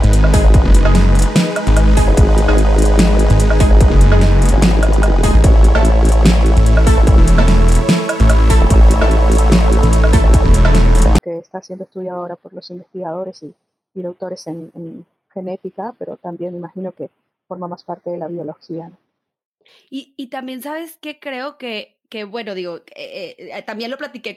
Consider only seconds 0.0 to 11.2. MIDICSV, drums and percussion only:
0, 0, Header, 1, 2, 480
1, 0, Start_track
1, 0, Tempo, 408163
1, 635, Time_signature, 4, 2, 24, 8
1, 13152, End_track
2, 0, Start_track
2, 0, Title_t, "Drums"
2, 41, Note_on_c, 9, 42, 38
2, 155, Note_off_c, 9, 42, 0
2, 155, Note_on_c, 9, 42, 85
2, 273, Note_off_c, 9, 42, 0
2, 281, Note_on_c, 9, 77, 50
2, 395, Note_on_c, 9, 36, 109
2, 395, Note_on_c, 9, 46, 97
2, 398, Note_off_c, 9, 77, 0
2, 513, Note_off_c, 9, 36, 0
2, 513, Note_off_c, 9, 46, 0
2, 635, Note_on_c, 9, 36, 124
2, 635, Note_on_c, 9, 42, 83
2, 753, Note_off_c, 9, 36, 0
2, 753, Note_off_c, 9, 42, 0
2, 876, Note_on_c, 9, 42, 85
2, 993, Note_off_c, 9, 42, 0
2, 1002, Note_on_c, 9, 77, 49
2, 1116, Note_on_c, 9, 38, 66
2, 1116, Note_on_c, 9, 42, 58
2, 1119, Note_off_c, 9, 77, 0
2, 1234, Note_off_c, 9, 38, 0
2, 1234, Note_off_c, 9, 42, 0
2, 1356, Note_on_c, 9, 42, 52
2, 1398, Note_off_c, 9, 42, 0
2, 1398, Note_on_c, 9, 42, 68
2, 1436, Note_off_c, 9, 42, 0
2, 1436, Note_on_c, 9, 42, 85
2, 1553, Note_off_c, 9, 42, 0
2, 1596, Note_on_c, 9, 38, 125
2, 1596, Note_on_c, 9, 42, 86
2, 1714, Note_off_c, 9, 38, 0
2, 1714, Note_off_c, 9, 42, 0
2, 1836, Note_on_c, 9, 42, 57
2, 1836, Note_on_c, 9, 77, 52
2, 1954, Note_off_c, 9, 42, 0
2, 1954, Note_off_c, 9, 77, 0
2, 1962, Note_on_c, 9, 42, 38
2, 2076, Note_off_c, 9, 42, 0
2, 2076, Note_on_c, 9, 42, 84
2, 2076, Note_on_c, 9, 77, 50
2, 2194, Note_off_c, 9, 42, 0
2, 2194, Note_off_c, 9, 77, 0
2, 2315, Note_on_c, 9, 36, 64
2, 2316, Note_on_c, 9, 46, 92
2, 2433, Note_off_c, 9, 36, 0
2, 2433, Note_off_c, 9, 46, 0
2, 2555, Note_on_c, 9, 36, 127
2, 2556, Note_on_c, 9, 42, 81
2, 2673, Note_off_c, 9, 36, 0
2, 2674, Note_off_c, 9, 42, 0
2, 2796, Note_on_c, 9, 42, 84
2, 2914, Note_off_c, 9, 42, 0
2, 2921, Note_on_c, 9, 77, 54
2, 3036, Note_on_c, 9, 42, 56
2, 3039, Note_off_c, 9, 77, 0
2, 3153, Note_off_c, 9, 42, 0
2, 3275, Note_on_c, 9, 42, 52
2, 3317, Note_off_c, 9, 42, 0
2, 3317, Note_on_c, 9, 42, 66
2, 3355, Note_off_c, 9, 42, 0
2, 3355, Note_on_c, 9, 42, 82
2, 3473, Note_off_c, 9, 42, 0
2, 3515, Note_on_c, 9, 38, 127
2, 3515, Note_on_c, 9, 42, 83
2, 3633, Note_off_c, 9, 38, 0
2, 3633, Note_off_c, 9, 42, 0
2, 3755, Note_on_c, 9, 42, 57
2, 3873, Note_off_c, 9, 42, 0
2, 3881, Note_on_c, 9, 42, 37
2, 3995, Note_off_c, 9, 42, 0
2, 3995, Note_on_c, 9, 42, 82
2, 4112, Note_off_c, 9, 42, 0
2, 4121, Note_on_c, 9, 77, 52
2, 4235, Note_on_c, 9, 36, 114
2, 4235, Note_on_c, 9, 46, 89
2, 4239, Note_off_c, 9, 77, 0
2, 4353, Note_off_c, 9, 36, 0
2, 4353, Note_off_c, 9, 46, 0
2, 4475, Note_on_c, 9, 36, 124
2, 4475, Note_on_c, 9, 42, 77
2, 4593, Note_off_c, 9, 36, 0
2, 4593, Note_off_c, 9, 42, 0
2, 4715, Note_on_c, 9, 42, 80
2, 4833, Note_off_c, 9, 42, 0
2, 4842, Note_on_c, 9, 77, 55
2, 4956, Note_on_c, 9, 38, 66
2, 4956, Note_on_c, 9, 42, 55
2, 4959, Note_off_c, 9, 77, 0
2, 5073, Note_off_c, 9, 38, 0
2, 5073, Note_off_c, 9, 42, 0
2, 5196, Note_on_c, 9, 42, 49
2, 5239, Note_off_c, 9, 42, 0
2, 5239, Note_on_c, 9, 42, 65
2, 5276, Note_off_c, 9, 42, 0
2, 5276, Note_on_c, 9, 42, 81
2, 5394, Note_off_c, 9, 42, 0
2, 5436, Note_on_c, 9, 38, 123
2, 5436, Note_on_c, 9, 42, 81
2, 5554, Note_off_c, 9, 38, 0
2, 5554, Note_off_c, 9, 42, 0
2, 5676, Note_on_c, 9, 42, 55
2, 5676, Note_on_c, 9, 77, 55
2, 5794, Note_off_c, 9, 42, 0
2, 5794, Note_off_c, 9, 77, 0
2, 5802, Note_on_c, 9, 42, 35
2, 5916, Note_off_c, 9, 42, 0
2, 5916, Note_on_c, 9, 42, 79
2, 5916, Note_on_c, 9, 77, 54
2, 6034, Note_off_c, 9, 42, 0
2, 6034, Note_off_c, 9, 77, 0
2, 6155, Note_on_c, 9, 36, 64
2, 6156, Note_on_c, 9, 46, 91
2, 6273, Note_off_c, 9, 36, 0
2, 6273, Note_off_c, 9, 46, 0
2, 6395, Note_on_c, 9, 36, 121
2, 6396, Note_on_c, 9, 42, 77
2, 6513, Note_off_c, 9, 36, 0
2, 6513, Note_off_c, 9, 42, 0
2, 6636, Note_on_c, 9, 42, 80
2, 6754, Note_off_c, 9, 42, 0
2, 6762, Note_on_c, 9, 77, 58
2, 6877, Note_on_c, 9, 42, 53
2, 6880, Note_off_c, 9, 77, 0
2, 6994, Note_off_c, 9, 42, 0
2, 7117, Note_on_c, 9, 42, 46
2, 7158, Note_off_c, 9, 42, 0
2, 7158, Note_on_c, 9, 42, 62
2, 7196, Note_off_c, 9, 42, 0
2, 7196, Note_on_c, 9, 42, 78
2, 7313, Note_off_c, 9, 42, 0
2, 7356, Note_on_c, 9, 38, 120
2, 7356, Note_on_c, 9, 42, 78
2, 7473, Note_off_c, 9, 38, 0
2, 7473, Note_off_c, 9, 42, 0
2, 7596, Note_on_c, 9, 42, 52
2, 7714, Note_off_c, 9, 42, 0
2, 7722, Note_on_c, 9, 42, 36
2, 7836, Note_off_c, 9, 42, 0
2, 7836, Note_on_c, 9, 42, 77
2, 7954, Note_off_c, 9, 42, 0
2, 7963, Note_on_c, 9, 77, 55
2, 8075, Note_on_c, 9, 36, 105
2, 8076, Note_on_c, 9, 46, 89
2, 8080, Note_off_c, 9, 77, 0
2, 8193, Note_off_c, 9, 36, 0
2, 8194, Note_off_c, 9, 46, 0
2, 8315, Note_on_c, 9, 36, 114
2, 8316, Note_on_c, 9, 42, 75
2, 8433, Note_off_c, 9, 36, 0
2, 8434, Note_off_c, 9, 42, 0
2, 8556, Note_on_c, 9, 42, 80
2, 8673, Note_off_c, 9, 42, 0
2, 8681, Note_on_c, 9, 77, 54
2, 8796, Note_on_c, 9, 38, 64
2, 8796, Note_on_c, 9, 42, 53
2, 8799, Note_off_c, 9, 77, 0
2, 8913, Note_off_c, 9, 38, 0
2, 8913, Note_off_c, 9, 42, 0
2, 9036, Note_on_c, 9, 42, 47
2, 9078, Note_off_c, 9, 42, 0
2, 9078, Note_on_c, 9, 42, 63
2, 9116, Note_off_c, 9, 42, 0
2, 9116, Note_on_c, 9, 42, 77
2, 9233, Note_off_c, 9, 42, 0
2, 9276, Note_on_c, 9, 38, 112
2, 9276, Note_on_c, 9, 42, 75
2, 9393, Note_off_c, 9, 38, 0
2, 9393, Note_off_c, 9, 42, 0
2, 9515, Note_on_c, 9, 42, 53
2, 9515, Note_on_c, 9, 77, 56
2, 9633, Note_off_c, 9, 42, 0
2, 9633, Note_off_c, 9, 77, 0
2, 9641, Note_on_c, 9, 42, 35
2, 9755, Note_off_c, 9, 42, 0
2, 9755, Note_on_c, 9, 42, 77
2, 9755, Note_on_c, 9, 77, 56
2, 9873, Note_off_c, 9, 42, 0
2, 9873, Note_off_c, 9, 77, 0
2, 9995, Note_on_c, 9, 36, 60
2, 9995, Note_on_c, 9, 46, 92
2, 10113, Note_off_c, 9, 36, 0
2, 10113, Note_off_c, 9, 46, 0
2, 10235, Note_on_c, 9, 36, 114
2, 10235, Note_on_c, 9, 42, 80
2, 10353, Note_off_c, 9, 36, 0
2, 10353, Note_off_c, 9, 42, 0
2, 10476, Note_on_c, 9, 42, 82
2, 10593, Note_off_c, 9, 42, 0
2, 10601, Note_on_c, 9, 77, 55
2, 10715, Note_on_c, 9, 42, 54
2, 10719, Note_off_c, 9, 77, 0
2, 10833, Note_off_c, 9, 42, 0
2, 10955, Note_on_c, 9, 42, 48
2, 10997, Note_off_c, 9, 42, 0
2, 10997, Note_on_c, 9, 42, 63
2, 11036, Note_off_c, 9, 42, 0
2, 11036, Note_on_c, 9, 42, 80
2, 11154, Note_off_c, 9, 42, 0
2, 11196, Note_on_c, 9, 38, 116
2, 11196, Note_on_c, 9, 42, 80
2, 11313, Note_off_c, 9, 38, 0
2, 11313, Note_off_c, 9, 42, 0
2, 11436, Note_on_c, 9, 42, 54
2, 11554, Note_off_c, 9, 42, 0
2, 11562, Note_on_c, 9, 42, 37
2, 11676, Note_off_c, 9, 42, 0
2, 11676, Note_on_c, 9, 42, 80
2, 11794, Note_off_c, 9, 42, 0
2, 11802, Note_on_c, 9, 77, 54
2, 11915, Note_on_c, 9, 36, 106
2, 11916, Note_on_c, 9, 46, 99
2, 11920, Note_off_c, 9, 77, 0
2, 12033, Note_off_c, 9, 36, 0
2, 12034, Note_off_c, 9, 46, 0
2, 12155, Note_on_c, 9, 36, 114
2, 12157, Note_on_c, 9, 42, 81
2, 12273, Note_off_c, 9, 36, 0
2, 12274, Note_off_c, 9, 42, 0
2, 12396, Note_on_c, 9, 42, 83
2, 12514, Note_off_c, 9, 42, 0
2, 12523, Note_on_c, 9, 77, 55
2, 12637, Note_on_c, 9, 38, 63
2, 12637, Note_on_c, 9, 42, 57
2, 12641, Note_off_c, 9, 77, 0
2, 12755, Note_off_c, 9, 38, 0
2, 12755, Note_off_c, 9, 42, 0
2, 12877, Note_on_c, 9, 46, 65
2, 12919, Note_on_c, 9, 42, 64
2, 12956, Note_off_c, 9, 42, 0
2, 12956, Note_on_c, 9, 42, 82
2, 12995, Note_off_c, 9, 46, 0
2, 13074, Note_off_c, 9, 42, 0
2, 13117, Note_on_c, 9, 38, 118
2, 13117, Note_on_c, 9, 42, 82
2, 13152, Note_off_c, 9, 38, 0
2, 13152, Note_off_c, 9, 42, 0
2, 13152, End_track
0, 0, End_of_file